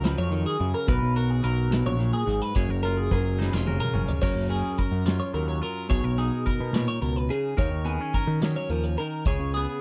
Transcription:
0.00 0.15 C#2 medium
0.00 0.31 F3 medium
0.00 1.43 F#3 medium
0.00 0.85 F4 medium
0.00 0.88 A#4 soft
0.00 0.18 B4 medium
0.04 snare loud
0.04 closed hi-hat medium
0.18 0.44 F2 medium
0.18 0.46 C#5 medium
0.31 0.59 D#3 medium
0.31 closed hi-hat medium
0.46 0.74 G#4 medium
0.60 0.73 F#2 medium
0.60 0.88 C#3 medium
0.60 closed hi-hat medium
0.74 0.88 A#4 medium
0.87 1.01 B1 loud
0.87 1.69 B2 medium
0.87 1.43 A#4 medium
0.87 1.16 B4 loud
0.87 kick loud
0.87 closed hi-hat medium
1.02 1.40 B1 medium
1.16 2.59 F#4 medium
1.16 1.30 A#4 medium
1.16 closed hi-hat medium
1.30 1.44 G#4 medium
1.43 1.82 B1 medium
1.43 3.10 F#3 medium
1.43 1.72 A#4 medium
1.43 2.56 A#4 medium
1.43 closed hi-hat medium
1.71 1.99 B2 medium
1.71 1.86 B4 medium
1.71 snare loud
1.71 closed hi-hat loud
1.86 2.11 A#1 medium
1.86 2.13 C#5 medium
1.99 2.26 A#2 medium
1.99 closed hi-hat medium
2.13 2.42 G#4 medium
2.26 2.40 G#1 loud
2.26 2.55 G#2 medium
2.26 closed hi-hat medium
2.42 2.55 B4 medium
2.55 2.68 F#1 loud
2.55 4.21 F#2 medium
2.55 2.70 G#4 medium
2.55 2.83 C#5 medium
2.55 kick loud
2.55 closed hi-hat medium
2.69 3.08 F#1 medium
2.69 3.11 A#4 medium
2.83 3.38 F4 medium
2.83 2.97 A#4 medium
2.83 closed hi-hat medium
2.97 3.11 G#4 medium
3.11 3.50 F#1 medium
3.11 5.33 F#3 medium
3.11 3.67 G#4 medium
3.11 3.39 A#4 medium
3.11 kick medium
3.11 closed hi-hat medium
3.39 3.53 D#4 medium
3.39 3.53 B4 medium
3.39 snare medium
3.52 3.78 F1 medium
3.52 4.23 F4 medium
3.52 3.80 C#5 medium
3.52 snare medium
3.66 4.22 C#3 medium
3.66 4.20 A#4 medium
3.66 high tom medium
3.80 4.08 A#4 medium
3.80 mid tom medium
3.94 4.07 F#1 medium
3.94 4.19 C#4 medium
3.94 mid tom medium
4.08 4.21 C#5 medium
4.08 floor tom medium
4.22 4.34 F#1 medium
4.22 5.89 F#2 medium
4.22 4.78 A#4 medium
4.22 4.49 C#5 medium
4.22 kick loud
4.22 crash medium
4.35 4.61 F#1 medium
4.50 5.87 C#4 medium
4.50 4.78 G#4 medium
4.50 closed hi-hat medium
4.78 5.06 A#4 medium
4.78 5.89 A#4 medium
4.78 kick medium
4.78 closed hi-hat medium
4.92 5.05 F#2 medium
5.06 5.19 F#2 medium
5.06 5.60 F4 medium
5.06 5.18 C#5 medium
5.06 snare loud
5.06 closed hi-hat medium
5.20 5.34 C#5 medium
5.34 5.60 D#2 medium
5.34 8.42 F#3 medium
5.34 5.48 A#4 medium
5.34 closed hi-hat medium
5.48 5.62 C#5 medium
5.62 5.87 F4 medium
5.62 5.89 A#4 medium
5.62 closed hi-hat medium
5.89 6.03 B1 loud
5.89 6.73 B2 medium
5.89 6.04 G#4 medium
5.89 6.18 C#5 medium
5.89 kick loud
5.89 closed hi-hat medium
6.04 6.30 B1 medium
6.04 6.45 A#4 medium
6.18 7.55 D#4 medium
6.18 6.46 G#4 medium
6.18 closed hi-hat medium
6.46 7.55 A#4 medium
6.46 6.74 A#4 medium
6.46 kick medium
6.46 closed hi-hat medium
6.60 6.73 B2 medium
6.73 7.01 A#2 medium
6.73 6.87 B2 medium
6.73 6.87 C#5 medium
6.73 snare loud
6.73 closed hi-hat medium
6.88 7.02 C#5 medium
7.02 7.28 C#2 medium
7.02 7.30 B2 medium
7.02 7.16 A#4 medium
7.02 closed hi-hat medium
7.16 7.30 B4 medium
7.30 7.56 C#3 medium
7.30 7.58 G#4 medium
7.30 closed hi-hat medium
7.57 7.70 D#2 loud
7.57 8.70 D#3 medium
7.57 8.14 A#4 medium
7.57 7.87 C#5 medium
7.57 kick loud
7.57 closed hi-hat medium
7.71 7.97 D#2 medium
7.85 8.01 B3 medium
7.85 8.14 G#4 medium
7.85 closed hi-hat medium
8.01 9.27 C#4 soft
8.14 8.42 A#4 medium
8.14 9.23 A#4 medium
8.14 kick medium
8.14 closed hi-hat medium
8.27 8.41 D#3 medium
8.41 8.55 D#3 medium
8.41 8.70 F#3 medium
8.41 8.55 C#5 medium
8.41 snare loud
8.41 closed hi-hat medium
8.56 8.70 C#5 medium
8.69 8.96 D#2 medium
8.69 8.99 F3 medium
8.69 8.84 A#4 medium
8.69 closed hi-hat medium
8.84 8.98 C#5 medium
8.98 9.27 D#3 medium
8.98 9.26 A#4 medium
8.98 closed hi-hat medium
9.25 9.39 C#2 medium
9.25 9.80 C#3 medium
9.25 9.80 G#4 medium
9.25 9.54 C#5 medium
9.25 kick loud
9.25 closed hi-hat medium
9.39 9.66 C#2 medium
9.54 9.80 B3 medium
9.54 9.80 G#4 medium
9.54 closed hi-hat medium

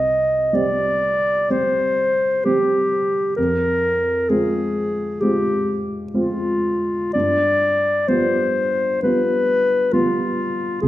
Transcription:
0.00 0.51 C2 soft
0.00 0.56 D#5 soft
0.53 1.46 G3 soft
0.53 1.46 C4 soft
0.53 1.46 G4 soft
0.53 1.52 D5 soft
1.50 2.41 G3 soft
1.50 2.41 C4 soft
1.50 2.41 G4 soft
1.50 2.46 C5 soft
2.44 3.33 G3 soft
2.44 3.34 C4 soft
2.44 3.36 G4 soft
2.44 3.34 G4 soft
3.37 4.27 F2 soft
3.37 4.31 A#4 soft
4.29 5.17 G#3 soft
4.29 5.17 C4 soft
4.29 5.17 F4 soft
4.29 5.22 G#4 soft
5.20 6.09 G#3 soft
5.20 6.09 C4 soft
5.20 6.10 F4 soft
5.20 5.85 G4 soft
6.12 7.11 G#3 soft
6.12 7.11 C4 soft
6.12 7.10 F4 soft
6.12 7.11 F4 soft
7.13 8.06 G2 soft
7.13 8.09 D5 soft
8.08 8.99 G3 soft
8.08 8.99 B3 soft
8.08 8.99 F4 soft
8.08 9.02 C5 soft
9.03 9.89 G3 soft
9.03 9.89 B3 soft
9.03 9.89 F4 soft
9.03 9.94 B4 medium
9.93 10.78 G3 soft
9.93 10.78 B3 soft
9.93 10.81 F4 soft
9.93 10.79 F4 soft
10.82 10.87 C2 soft
10.82 10.87 G#4 medium

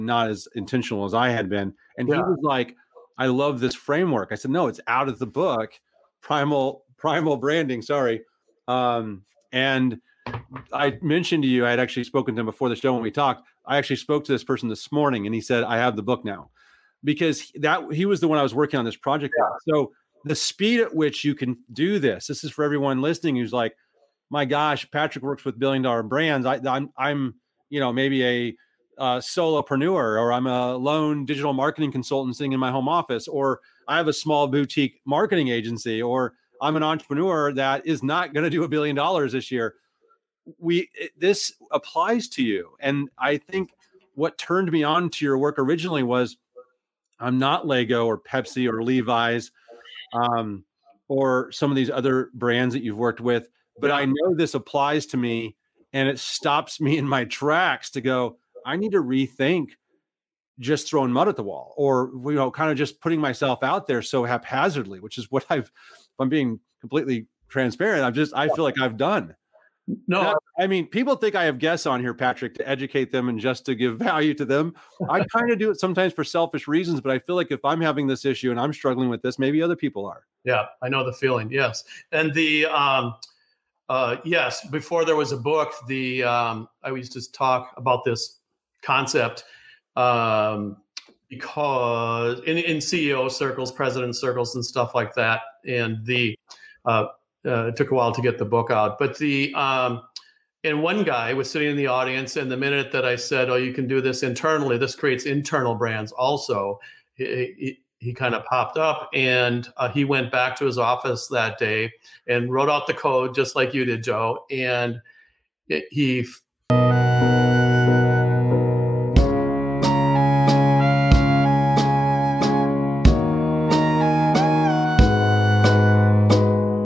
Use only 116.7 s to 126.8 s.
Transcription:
116.70 117.15 B1 medium
116.70 117.15 B2 medium
116.70 119.12 B2 medium
116.70 117.21 F#3 medium
116.70 117.21 B3 medium
116.70 117.20 D#4 medium
116.70 117.21 A#4 medium
116.70 116.93 D#5 medium
116.91 118.53 F#5 medium
117.20 119.13 B1 soft
117.20 119.13 B2 soft
117.20 117.78 F#3 medium
117.20 117.78 B3 medium
117.20 117.78 D#4 medium
117.20 117.78 A#4 medium
117.86 118.44 F#3 medium
117.86 118.44 B3 medium
117.86 118.44 D#4 medium
117.86 118.44 A#4 medium
118.50 119.09 F#3 medium
118.50 119.09 B3 medium
118.50 119.09 D#4 medium
118.50 119.09 A#4 medium
119.16 121.08 C#2 medium
119.16 123.07 C#3 medium
119.16 121.08 C#3 medium
119.16 119.75 G#3 medium
119.16 119.74 C#4 medium
119.16 119.75 F4 medium
119.16 119.75 C#5 medium
119.16 kick medium
119.16 closed hi-hat soft
119.81 120.39 G#3 medium
119.81 120.39 C#4 medium
119.81 120.39 F4 soft
119.81 120.39 C#5 medium
119.81 120.18 A#5 medium
119.81 cross-stick medium
119.81 closed hi-hat soft
120.17 120.83 G#5 medium
120.46 121.04 G#3 medium
120.46 121.04 C#4 soft
120.46 121.04 F4 soft
120.46 121.05 C#5 medium
120.46 cross-stick medium
120.46 closed hi-hat soft
120.81 121.13 F5 medium
121.11 123.01 C#2 medium
121.11 123.01 C#3 soft
121.11 121.69 G#3 medium
121.11 121.69 C#4 medium
121.11 121.69 F4 medium
121.11 121.69 C#5 medium
121.11 121.47 F5 medium
121.11 kick medium
121.11 closed hi-hat soft
121.46 122.74 G#5 medium
121.76 122.34 G#3 medium
121.76 122.34 C#4 medium
121.76 122.34 F4 soft
121.76 122.34 C#5 medium
121.76 cross-stick medium
121.76 closed hi-hat soft
122.40 122.98 G#3 medium
122.40 122.98 C#4 medium
122.40 122.98 F4 medium
122.40 122.99 C#5 medium
122.40 cross-stick medium
122.40 closed hi-hat soft
123.04 124.95 D#2 medium
123.04 125.01 D#3 medium
123.04 124.95 D#3 medium
123.04 123.63 A#3 medium
123.04 123.63 D#4 medium
123.04 123.63 F#4 medium
123.04 123.63 C#5 medium
123.04 kick medium
123.04 closed hi-hat soft
123.70 124.27 A#3 medium
123.70 124.27 D#4 medium
123.70 124.28 F#4 medium
123.70 124.28 C#5 medium
123.70 124.03 A#5 medium
123.70 cross-stick medium
123.70 closed hi-hat soft
124.02 124.34 G#5 medium
124.33 124.91 A#3 medium
124.33 124.91 D#4 medium
124.33 124.91 F#4 medium
124.33 124.91 C#5 medium
124.33 124.71 G#5 medium
124.33 cross-stick medium
124.33 closed hi-hat soft
124.71 124.85 F#5 medium
124.85 126.29 F#5 medium
124.99 126.85 G#1 medium
124.99 126.85 G#2 medium
124.99 125.56 G#3 medium
124.99 125.56 D#4 medium
124.99 125.56 F#4 medium
124.99 125.56 B4 medium
124.99 kick medium
124.99 closed hi-hat soft
125.63 126.21 G#3 medium
125.63 126.21 D#4 medium
125.63 126.21 F#4 medium
125.63 126.21 B4 medium
125.63 cross-stick medium
125.63 closed hi-hat soft
126.29 126.85 G#3 medium
126.29 126.85 D#4 medium
126.29 126.85 F#4 medium
126.29 126.85 B4 medium
126.29 cross-stick medium
126.29 closed hi-hat soft

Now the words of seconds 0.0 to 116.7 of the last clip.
not as intentional as I had been. And yeah. he was like, I love this framework. I said, no, it's out of the book. Primal, primal branding. Sorry. Um, and I mentioned to you, I had actually spoken to him before the show when we talked. I actually spoke to this person this morning and he said, I have the book now because that he was the one I was working on this project. Yeah. With. So the speed at which you can do this, this is for everyone listening who's like, my gosh, Patrick works with billion dollar brands. I, I'm, I'm, you know, maybe a uh, solopreneur or I'm a lone digital marketing consultant sitting in my home office, or I have a small boutique marketing agency, or I'm an entrepreneur that is not going to do a billion dollars this year we it, this applies to you and i think what turned me on to your work originally was I'm not Lego or Pepsi or Levi's um, or some of these other brands that you've worked with, but I know this applies to me and it stops me in my tracks to go, I need to rethink just throwing mud at the wall or, you know, kind of just putting myself out there so haphazardly, which is what I've, I'm being completely transparent, I'm just, I feel like I've done. No, I mean, people think I have guests on here, Patrick, to educate them and just to give value to them. I kind of do it sometimes for selfish reasons, but I feel like if I'm having this issue and I'm struggling with this, maybe other people are. Yeah, I know the feeling. Yes, and the um, uh, yes, before there was a book, the um, I used to talk about this concept um, because in, in CEO circles, president circles, and stuff like that, and the uh, uh, it took a while to get the book out, but the um, and one guy was sitting in the audience, and the minute that I said, "Oh, you can do this internally," this creates internal brands. Also, he, he, he kind of popped up, and uh, he went back to his office that day and wrote out the code just like you did, Joe, and it, he f-